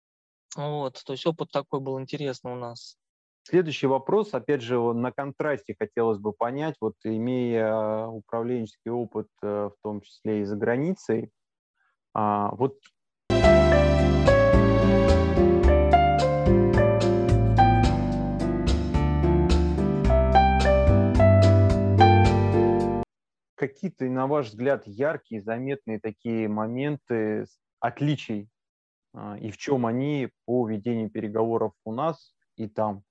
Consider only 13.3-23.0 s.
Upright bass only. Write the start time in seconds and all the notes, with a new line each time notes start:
13.43 D2
14.26 A1
14.53 A1
15.08 E2
15.63 D2
16.46 A1
16.73 A1
17.28 A1
17.83 G1
18.67 D2
18.94 D2
19.49 D2
20.04 C2
20.87 G2
21.15 G2
21.70 G2
22.24 G1